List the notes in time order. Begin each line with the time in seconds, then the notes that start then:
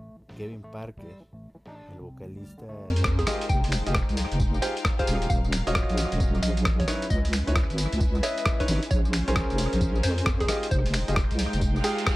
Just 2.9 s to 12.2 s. Already playing: F2 G#3 C#4 F4 G#4 A#4 C5 G#5
2.96 closed hi-hat, tambourine
3.04 kick, cross-stick, tambourine
3.19 G#4, kick, closed hi-hat, tambourine
3.27 D#4 F4 G4 G#4 D#5 G5, cross-stick, open hi-hat, tambourine
3.35 G#3
3.41 closed hi-hat, tambourine
3.49 F1 G5, kick, tambourine
3.55 F5
3.64 open hi-hat, tambourine
3.72 finger snap, open hi-hat, tambourine
3.86 F1 F4 G4 G#4 D#5, closed hi-hat, tambourine
3.94 kick, cross-stick, tambourine
4.09 C2, closed hi-hat, tambourine
4.17 G5, open hi-hat, tambourine
4.32 F1, closed hi-hat, tambourine
4.40 kick, tambourine
4.54 tambourine
4.62 F4 G4 G#4 C5 G5, finger snap, open hi-hat, tambourine
4.77 closed hi-hat, tambourine
4.85 kick, cross-stick, tambourine
4.99 F4 G4 G#4 C5 F5, kick, closed hi-hat, tambourine
5.07 D#1, open hi-hat, tambourine
5.22 closed hi-hat, tambourine
5.30 D#1 F#3 C#4 A#4 F5, kick, tambourine
5.37 F#3
5.44 tambourine
5.52 finger snap, open hi-hat, tambourine
5.67 D#1 F4 F#4 C#5 D#5, closed hi-hat, tambourine
5.75 kick, cross-stick, tambourine
5.89 A#1 D#5, closed hi-hat, tambourine
5.97 open hi-hat, tambourine
6.12 D#1, closed hi-hat, tambourine
6.20 kick, tambourine
6.35 tambourine
6.43 A#1 D#5, finger snap, open hi-hat, tambourine
6.57 closed hi-hat, tambourine
6.65 kick, cross-stick, tambourine
6.80 C#5, kick, closed hi-hat, tambourine
6.88 G#3 D#4 E4 B4 C#5, cross-stick, open hi-hat, tambourine
7.02 closed hi-hat, tambourine
7.10 C#2 D#5, kick, tambourine
7.25 B4, open hi-hat, tambourine
7.33 finger snap, open hi-hat, tambourine
7.47 C#2 D#4 E4 B4 C#5 E5, closed hi-hat, tambourine
7.55 kick, cross-stick, tambourine
7.70 G#1, closed hi-hat, tambourine
7.78 open hi-hat, tambourine
7.92 C#2, closed hi-hat, tambourine
8.00 kick, tambourine
8.15 tambourine
8.23 E4 B4 C#5 D#5 E5, finger snap, open hi-hat, tambourine
8.38 closed hi-hat, tambourine
8.45 kick, cross-stick, tambourine
8.60 D#4 E4 B4 C#5, kick, closed hi-hat, tambourine
8.68 G#1 D#4 E4 B4 C#5, open hi-hat, tambourine
8.83 closed hi-hat, tambourine
8.91 A#1 C#4 F4 C5 C#5, kick, tambourine
9.05 tambourine
9.13 finger snap, open hi-hat, tambourine
9.26 A#1 C#4 G#4 A#4 C5, closed hi-hat, tambourine
9.36 C5, kick, cross-stick, tambourine
9.50 F1, closed hi-hat, tambourine
9.58 open hi-hat, tambourine
9.63 G#5
9.73 A#1, closed hi-hat, tambourine
9.81 kick, tambourine
9.95 tambourine
10.03 F2 C5, finger snap, open hi-hat, tambourine
10.18 closed hi-hat, tambourine
10.26 kick, cross-stick, tambourine
10.40 G#4, kick, closed hi-hat, tambourine
10.48 D#4 F4 G4 G#4 D#5 G5, cross-stick, open hi-hat, tambourine
10.63 closed hi-hat, tambourine
10.68 F1 G#3 C5, kick, tambourine
10.86 open hi-hat, tambourine
10.94 G5, finger snap, open hi-hat, tambourine
11.01 F5
11.08 F1 F4 G4 G#4 D#5, closed hi-hat, tambourine
11.16 kick, cross-stick, tambourine
11.31 C2, closed hi-hat, tambourine
11.39 open hi-hat, tambourine
11.53 F1, closed hi-hat, tambourine
11.61 kick, tambourine, reverse cymbal
11.76 tambourine
11.84 F4 G4 G#4 G5, finger snap, open hi-hat, tambourine
11.98 closed hi-hat, tambourine
12.06 kick, cross-stick, tambourine